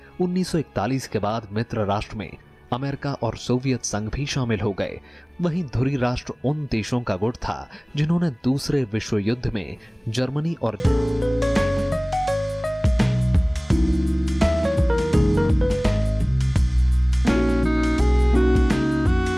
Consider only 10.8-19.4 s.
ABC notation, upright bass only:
X:1
M:4/4
L:1/8
Q:"Swing 16ths" 1/4=84
K:B
V:1 name="Upright bass" clef=bass
=A,,,2 F,,,2 G,,,2 B,,, =D,, | C,,2 D,,2 F,,,2 G,,, =C,, | B,,,2 A,,,2 B,,,2 C,, ^E,, |]